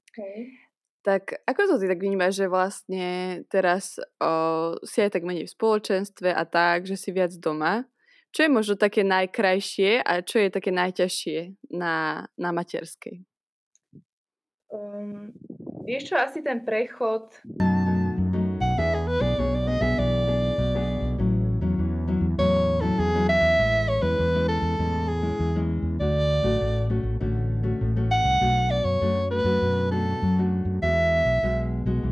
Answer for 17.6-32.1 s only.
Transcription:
Already playing: F#2 B2 F#3 A3 A5
17.60 D#4
17.86 F#3 A3 D#4
18.17 F#2
18.33 F#3 A3 D#4
18.61 B1 F#5
18.77 E2 E3 B3 D4 G#4 E5
18.95 G#4
19.07 B4
19.20 B1 B3 D4 G#4 D5
19.38 B1 B2 B3 D4 G#4 C#5
19.55 D5
19.67 B3 D4 G#4 D#5
19.81 B1 B3 D4 G#4 E5
19.98 B1 E3 D5
20.27 B3 D4 G#4
20.58 B1 B2
20.75 B3 D4 G#4
21.01 B1
21.18 A1 A2 F#3 C#4 E4
21.61 E2 F#3 C#4 E4
21.78 E2 E3
22.08 F#3 C#4 E4
22.21 E2
22.38 E2 A2 F#3 C#4 E4 C#5
22.81 F#3 C#4 E4 A4
22.99 E2 E3 G#4
23.15 F#3 C#4 E4
23.29 E5
23.42 E2
23.59 A1 A2 G#3 C#4 E4
23.88 C#5
24.01 E2 G#3 C#4 E4 B4
24.19 E2 E3
24.35 G#3 C#4 E4
24.48 A4
24.62 E2
24.79 E2 A2 G#3 C#4 E4
25.08 G#4
25.22 G#3 C#4 E4
25.40 E2 E3
25.56 G#3 C#4 E4
25.82 E2
26.00 D2 D3 A3 F#4 D5
26.43 A1 A3 F#4
26.60 A1 A2
26.89 A3 C#4 F#4
27.03 A1
27.20 A1 D3 A3 C#4 F#4
27.63 A3 C#4 F#4
27.81 A1 A2
27.96 A3 C#4 F#4
28.11 F#5
28.24 C2
28.41 B1 B2 A3 D4 F#4
28.71 D5
28.84 F#2 C#5
29.01 F#2 F#3 A3 D4 F#4
29.30 A3 D4 F#4 B4
29.44 F#2 A3 D4 F#4
29.62 F#2 B2
29.91 A3 D4 F#4 A4
30.22 F#2 F#3
30.38 A3 D4 F#4
30.65 F#2
30.82 E2 E3 G#3 B3 F#4 E5
31.25 B1
31.43 B1 B2 G#3 B3 F#4
31.85 B1 G#3 B3 F#4
32.03 B1 E3

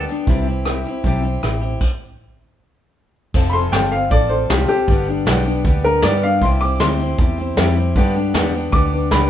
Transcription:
0.08 G3 B3 D4 G4, closed hi-hat
0.27 C2 C3 G3 C4 E4 G4, kick, closed hi-hat
0.47 C4 E4 G4
0.66 G3 C4 E4 G4, cross-stick, closed hi-hat
0.85 E4 G4, closed hi-hat
0.89 C4
1.04 B1 C3 G3 C4 E4 G4, kick, closed hi-hat
1.23 C4 E4 G4
1.42 A1 G3 C4 E4 G4, cross-stick, closed hi-hat
1.61 C4 E4 G4, closed hi-hat
1.81 kick, crash
3.34 F1 F3 C4 F4 A4, kick, crash
3.49 B5 C6
3.54 C4 F4 A4
3.72 G1 F3 C4 F4 A4 G5, snare, closed hi-hat
3.91 C4 F4 A4 F5, closed hi-hat
4.10 A1 F3 C4 F4 A4 D5, kick, closed hi-hat
4.29 C4 F4 A4 C5
4.50 C2 F3 C4 F4 G4 A4, snare, closed hi-hat
4.69 C4 F4 G4 A4, muted fingered electric bass stroke, closed hi-hat
4.88 G1 G2 D3 G3 B3 D4 G4, kick, closed hi-hat
5.08 G3 B3 D4 G4
5.26 B1 G2 D3 G3 B3 D4 G4, snare, closed hi-hat
5.45 G3 B3 D4 G4, closed hi-hat
5.64 D2 G3 B3 D4 G4, kick, closed hi-hat
5.83 G3 B3 D4 G4 A#4
6.02 G2 D3 G3 B3 D4 G4 D5, snare, closed hi-hat
6.22 G3 B3 D4 G4 F5, closed hi-hat
6.41 C2 C3 G3 C4 E4 G4 C6, kick, closed hi-hat
6.61 C4 E4 G4 D6
6.80 D2 C3 G3 C4 E4 G4 C6, snare, closed hi-hat
6.99 C4 E4 G4, closed hi-hat
7.18 E2 G3 C4 E4 G4, kick, closed hi-hat
7.38 C4 E4 G4
7.57 F2 C3 G3 C4 E4 G4, snare, closed hi-hat
7.76 C4 E4 G4, closed hi-hat
7.96 G2 D3 G3 B3 D4 G4, kick, closed hi-hat
8.15 G3 B3 D4 G4
8.34 E2 G2 D3 G3 B3 D4 G4, snare, closed hi-hat
8.54 G3 B3 D4 G4, closed hi-hat
8.72 D2 G3 B3 D4 G4 D6, kick, closed hi-hat
8.92 G3 B3 D4 G4
9.11 C#2 G2 D3 G3 B3 D4 G4 B5, snare, closed hi-hat

